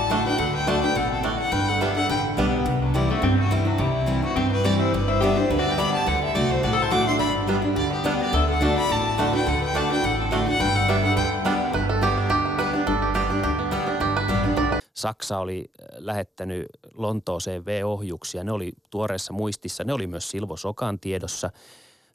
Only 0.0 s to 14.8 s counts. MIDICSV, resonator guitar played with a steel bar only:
0, 0, Header, 1, 2, 480
1, 0, Start_track
1, 0, Key_signature, 1, "major"
1, 0, Tempo, 283822
1, 649, Time_signature, 4, 2, 24, 8
1, 25028, End_track
2, 0, Start_track
2, 0, Title_t, "Resonator guitar played with a steel bar"
2, 0, Program_c, 0, 25
2, 0, Note_on_c, 0, 74, 78
2, 443, Note_off_c, 0, 74, 0
2, 450, Note_on_c, 0, 71, 85
2, 659, Note_off_c, 0, 71, 0
2, 659, Note_on_c, 0, 69, 74
2, 901, Note_on_c, 0, 71, 80
2, 913, Note_off_c, 0, 69, 0
2, 1111, Note_off_c, 0, 71, 0
2, 1132, Note_on_c, 0, 74, 83
2, 1391, Note_off_c, 0, 74, 0
2, 1409, Note_on_c, 0, 71, 85
2, 1632, Note_off_c, 0, 71, 0
2, 1632, Note_on_c, 0, 69, 76
2, 1881, Note_off_c, 0, 69, 0
2, 1895, Note_on_c, 0, 60, 58
2, 2090, Note_off_c, 0, 60, 0
2, 2106, Note_on_c, 0, 66, 68
2, 2358, Note_off_c, 0, 66, 0
2, 2373, Note_on_c, 0, 69, 86
2, 2576, Note_off_c, 0, 69, 0
2, 2576, Note_on_c, 0, 71, 80
2, 2858, Note_off_c, 0, 71, 0
2, 2858, Note_on_c, 0, 69, 80
2, 3076, Note_off_c, 0, 69, 0
2, 3076, Note_on_c, 0, 67, 67
2, 3323, Note_off_c, 0, 67, 0
2, 3327, Note_on_c, 0, 69, 80
2, 3526, Note_off_c, 0, 69, 0
2, 3545, Note_on_c, 0, 71, 82
2, 3781, Note_off_c, 0, 71, 0
2, 4769, Note_on_c, 0, 54, 63
2, 4982, Note_off_c, 0, 54, 0
2, 4982, Note_on_c, 0, 55, 57
2, 5250, Note_off_c, 0, 55, 0
2, 5250, Note_on_c, 0, 57, 78
2, 5460, Note_off_c, 0, 57, 0
2, 5460, Note_on_c, 0, 60, 70
2, 5716, Note_off_c, 0, 60, 0
2, 5722, Note_on_c, 0, 57, 74
2, 5938, Note_off_c, 0, 57, 0
2, 5938, Note_on_c, 0, 55, 60
2, 6192, Note_off_c, 0, 55, 0
2, 6198, Note_on_c, 0, 54, 67
2, 6419, Note_off_c, 0, 54, 0
2, 6419, Note_on_c, 0, 55, 64
2, 7156, Note_off_c, 0, 55, 0
2, 7160, Note_on_c, 0, 57, 62
2, 7365, Note_off_c, 0, 57, 0
2, 7365, Note_on_c, 0, 60, 64
2, 7616, Note_on_c, 0, 62, 76
2, 7629, Note_off_c, 0, 60, 0
2, 7830, Note_off_c, 0, 62, 0
2, 7852, Note_on_c, 0, 67, 77
2, 8104, Note_on_c, 0, 64, 77
2, 8112, Note_off_c, 0, 67, 0
2, 8336, Note_off_c, 0, 64, 0
2, 8336, Note_on_c, 0, 62, 72
2, 8589, Note_off_c, 0, 62, 0
2, 8589, Note_on_c, 0, 64, 80
2, 8799, Note_off_c, 0, 64, 0
2, 8799, Note_on_c, 0, 67, 84
2, 9061, Note_off_c, 0, 67, 0
2, 9061, Note_on_c, 0, 64, 87
2, 9285, Note_off_c, 0, 64, 0
2, 9285, Note_on_c, 0, 62, 77
2, 9445, Note_off_c, 0, 62, 0
2, 9445, Note_on_c, 0, 66, 74
2, 9610, Note_off_c, 0, 66, 0
2, 9612, Note_on_c, 0, 71, 75
2, 9771, Note_off_c, 0, 71, 0
2, 9771, Note_on_c, 0, 74, 85
2, 10025, Note_off_c, 0, 74, 0
2, 10032, Note_on_c, 0, 72, 81
2, 10251, Note_off_c, 0, 72, 0
2, 10251, Note_on_c, 0, 69, 61
2, 10511, Note_off_c, 0, 69, 0
2, 10520, Note_on_c, 0, 67, 76
2, 10748, Note_off_c, 0, 67, 0
2, 10748, Note_on_c, 0, 66, 73
2, 10998, Note_off_c, 0, 66, 0
2, 10998, Note_on_c, 0, 64, 81
2, 11228, Note_off_c, 0, 64, 0
2, 11228, Note_on_c, 0, 66, 70
2, 11383, Note_off_c, 0, 66, 0
2, 11383, Note_on_c, 0, 69, 79
2, 11535, Note_off_c, 0, 69, 0
2, 11535, Note_on_c, 0, 72, 80
2, 11694, Note_off_c, 0, 72, 0
2, 11702, Note_on_c, 0, 78, 84
2, 11947, Note_off_c, 0, 78, 0
2, 11954, Note_on_c, 0, 76, 82
2, 12158, Note_off_c, 0, 76, 0
2, 12161, Note_on_c, 0, 74, 85
2, 12406, Note_off_c, 0, 74, 0
2, 13114, Note_on_c, 0, 67, 73
2, 13362, Note_off_c, 0, 67, 0
2, 13374, Note_on_c, 0, 59, 64
2, 13587, Note_off_c, 0, 59, 0
2, 13618, Note_on_c, 0, 62, 60
2, 13873, Note_off_c, 0, 62, 0
2, 13879, Note_on_c, 0, 66, 81
2, 14098, Note_off_c, 0, 66, 0
2, 14098, Note_on_c, 0, 69, 73
2, 14332, Note_off_c, 0, 69, 0
2, 14353, Note_on_c, 0, 69, 69
2, 14556, Note_off_c, 0, 69, 0
2, 14574, Note_on_c, 0, 74, 82
2, 14811, Note_off_c, 0, 74, 0
2, 14831, Note_on_c, 0, 74, 104
2, 15022, Note_off_c, 0, 74, 0
2, 15043, Note_on_c, 0, 74, 76
2, 15766, Note_off_c, 0, 74, 0
2, 15772, Note_on_c, 0, 71, 86
2, 16022, Note_off_c, 0, 71, 0
2, 16022, Note_on_c, 0, 69, 70
2, 16268, Note_on_c, 0, 71, 84
2, 16274, Note_off_c, 0, 69, 0
2, 16505, Note_off_c, 0, 71, 0
2, 16505, Note_on_c, 0, 74, 82
2, 16741, Note_on_c, 0, 71, 89
2, 16755, Note_off_c, 0, 74, 0
2, 16980, Note_off_c, 0, 71, 0
2, 16980, Note_on_c, 0, 69, 79
2, 17232, Note_off_c, 0, 69, 0
2, 17233, Note_on_c, 0, 60, 59
2, 17435, Note_off_c, 0, 60, 0
2, 17454, Note_on_c, 0, 66, 69
2, 17689, Note_on_c, 0, 69, 84
2, 17709, Note_off_c, 0, 66, 0
2, 17921, Note_off_c, 0, 69, 0
2, 17921, Note_on_c, 0, 71, 85
2, 18171, Note_off_c, 0, 71, 0
2, 18171, Note_on_c, 0, 69, 82
2, 18402, Note_off_c, 0, 69, 0
2, 18402, Note_on_c, 0, 67, 75
2, 18649, Note_on_c, 0, 69, 85
2, 18662, Note_off_c, 0, 67, 0
2, 18862, Note_off_c, 0, 69, 0
2, 18876, Note_on_c, 0, 71, 85
2, 19121, Note_off_c, 0, 71, 0
2, 25028, End_track
0, 0, End_of_file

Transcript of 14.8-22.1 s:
Saksa oli lähettänyt Lontooseen V-ohjuksia. Ne oli tuoreessa muistissa. Ne oli myös Silvo Sokan tiedossa